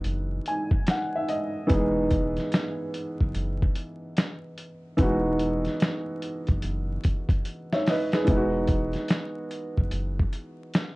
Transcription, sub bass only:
0.05 F#1
1.70 E1
3.20 F#1
3.35 F#1
4.99 E1
6.49 F#1
6.64 F#1
8.28 E1
9.78 F#1
9.92 F#1

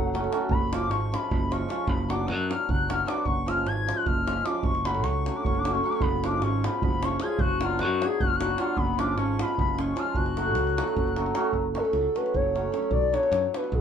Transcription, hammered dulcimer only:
Already playing: F#3
0.14 F#3 A3 C#4 F#4
0.32 F#3 A3 C#4 F#4
0.72 F3 G#3 C#4 F4
1.12 F3 G#3 C#4 F4
1.51 F3 G#3 C#4 F4
1.69 F3 G#3 C#4 F4
2.09 F#3 B3 D4 F#4
2.50 F#3 B3 D4 F#4
2.88 F#3 B3 D4 F#4
3.06 F#3 B3 D4 F#4
3.46 F3 G#3 C#4 F4
3.87 F3 G#3 C#4 F4
4.26 F3 G#3 C#4 F4
4.45 F3 G#3 C#4 F4
4.85 F#3 A3 C#4 F#4
5.26 F#3 A3 C#4 F#4
5.66 F#3 A3 C#4 F#4
5.83 F#3 A3 C#4 F#4
6.24 F3 G#3 C#4 F4
6.65 F3 G#3 C#4 F4
7.04 F3 G#3 C#4 F4
7.22 F3 G#3 C#4 F4
7.61 F#3 B3 D4 F#4
8.02 F#3 B3 D4 F#4
8.40 F#3 B3 D4 F#4
8.58 F#3 B3 D4 F#4
8.98 F3 G#3 C#4 F4
9.39 F3 G#3 C#4 F4
9.78 F3 G#3 C#4 F4
9.96 F3 G#3 C#4 F4
10.37 F#3 A3 C#4 F#4
10.77 F#3 A3 C#4 F#4
11.16 F#3 A3 C#4 F#4
11.34 F#3 A3 C#4 F#4
11.74 F#3 A3 C#4 F#4
12.15 F#3 A3 C#4 F#4
12.55 F#3 A3 C#4 F#4
12.72 F#3 A3 C#4 F#4
13.13 F#3 B3 D4 F#4
13.54 F#3 B3 D4 F#4

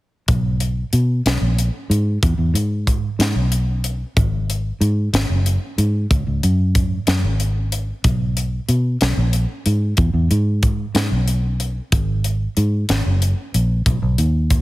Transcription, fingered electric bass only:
0.28 B1
0.93 B2
1.26 B1
1.41 A#1
1.90 G#2
2.23 E2
2.38 E2
2.54 G#2
3.19 G#2
3.35 B1
4.16 G#1
4.81 G#2
5.13 G#1
5.29 F#1
5.78 G#2
6.10 C#2
6.27 C#2
6.43 F#2
7.07 F#2
7.23 G#1
8.04 B1
8.68 B2
9.01 B1
9.17 A#1
9.66 G#2
9.98 E2
10.13 E2
10.31 G#2
10.94 G#2
11.11 B1
11.92 G#1
12.57 G#2
12.89 G#1
13.06 F#1
13.54 A#1
13.86 B1
14.02 B1
14.18 D#2

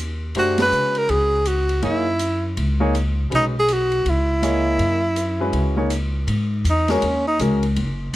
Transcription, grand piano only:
0.36 A3 D4 G4 C5
0.59 G#3 C#4 F#4 B4
1.82 A#3 D#4 G#4 C#5
2.80 A#3 D#4 G#4 C#5
3.30 G#3 C#4 F#4 B4
4.42 A#3 G#4 C#5 D#5
5.40 G#3 C#4 F#4 B4
5.77 A#3 D#4 G#4 C#5
6.89 G#3 C#4 F#4 A#4
7.40 G#3 C#4 F#4 A#4

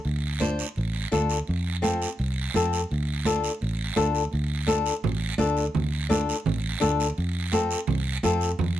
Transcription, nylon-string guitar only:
0.40 D4 F4 C5
1.11 D4 F4 A4
1.82 C4 F4 A4
2.55 C4 F4 A4
3.26 D4 F4 A4
3.96 D4 F4 A4
4.67 D4 F4 A4
5.38 D4 F4 A4
6.09 D4 F4 A4
6.80 D4 F4 A4
7.52 C4 F4 A4
8.23 C4 F4 A4

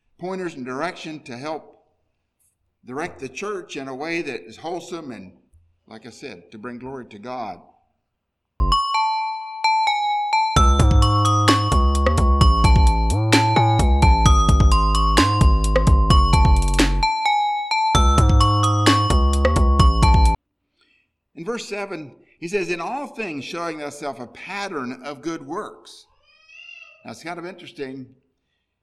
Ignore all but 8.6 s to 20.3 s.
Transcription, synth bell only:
8.72 C#6
8.94 A5
9.64 A5
9.87 G#5
10.33 A5
10.57 E6
11.02 C#6
11.25 D#6
11.48 C#6
12.41 C#6
12.65 A5
13.33 A5
13.56 G#5
14.02 A5
14.26 D#6
14.72 C6
14.95 C#6
15.18 C6
16.11 C#6
16.33 A5
17.03 A5
17.26 G#5
17.71 A5
17.95 E6
18.40 C#6
18.63 D#6
18.87 C#6
19.80 C#6
20.03 A5

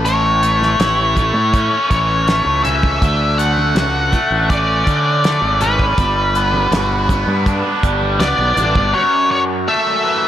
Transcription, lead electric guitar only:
0.05 C#5
1.90 C#5
2.64 E5
3.38 F#5
4.50 D5
5.61 B4
7.46 A4
8.20 D5
8.94 C#5
9.31 C#5
9.68 E5

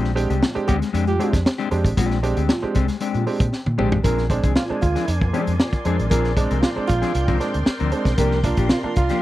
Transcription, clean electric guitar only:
Already playing: G#3 C4 D4 G4
0.16 muted clean electric guitar stroke
0.30 G#3 C4 D4 G4
0.55 muted clean electric guitar stroke
0.67 G#3 C4 D4 G4
0.82 muted clean electric guitar stroke
0.93 G#3 C4 D4 G4
1.07 muted clean electric guitar stroke
1.19 G#3 C4 D4 G#4
1.32 muted clean electric guitar stroke
1.45 muted clean electric guitar stroke
1.58 G#3 C4 D4 G4
1.85 muted clean electric guitar stroke
1.97 G#3 C4 D4 G4
2.23 muted clean electric guitar stroke
2.37 G#3 C4 D4 G4
2.63 muted clean electric guitar stroke
2.75 G#3 C4 D4 G4
2.89 muted clean electric guitar stroke
3.01 G#3 C4 D4 G4
3.27 muted clean electric guitar stroke
3.41 muted clean electric guitar stroke
3.53 muted clean electric guitar stroke
3.66 muted clean electric guitar stroke
3.78 G#3 C4 D4 G4
3.92 muted clean electric guitar stroke
4.04 F3 C4 D4 G#4
4.30 muted clean electric guitar stroke
4.44 F3 C4 D4 G#4
4.56 muted clean electric guitar stroke
4.70 muted clean electric guitar stroke
4.95 F3 C4 D4 G#4
5.21 muted clean electric guitar stroke
5.33 F3 C4 D4 G#4
5.48 muted clean electric guitar stroke
5.73 muted clean electric guitar stroke
5.85 F3 C4 D4 G#4
5.99 muted clean electric guitar stroke
6.11 F3 C4 D4 G#4
6.37 muted clean electric guitar stroke
6.51 F3 C4 D4 A#4
6.76 muted clean electric guitar stroke
7.02 F3 C4 D4 G#4
7.28 F3 C4 D4 A#4
7.41 muted clean electric guitar stroke
7.54 muted clean electric guitar stroke
7.66 muted clean electric guitar stroke
7.80 F3 C4 D4 A#4
8.07 muted clean electric guitar stroke
8.19 F3 A#3 D4 G4
8.44 muted clean electric guitar stroke
8.59 F3 A#3 D4 G4
8.71 muted clean electric guitar stroke
8.84 muted clean electric guitar stroke
9.10 F3 A#3 D4 G4

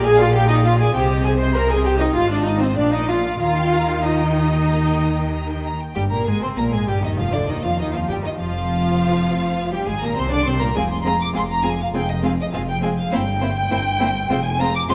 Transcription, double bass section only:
Already playing: A#1
0.94 C2
2.15 G#1
2.76 A#1
3.41 D#2
5.96 G1
6.27 G#1
6.57 A#1
6.88 G1
7.18 F1
7.50 D#2
7.79 D#2
8.10 G1
8.39 F1
9.88 G#1
10.17 C2
10.46 C2
10.76 F1
11.35 F1
11.93 F1
12.52 F1
13.12 G1
13.71 G1
14.31 F1
14.90 F1

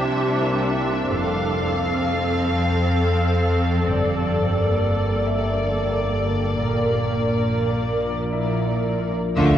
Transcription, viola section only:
Already playing: D4 G4
1.10 A4
1.79 C4
4.55 A#3
6.61 A#4
9.37 A3
9.55 A3

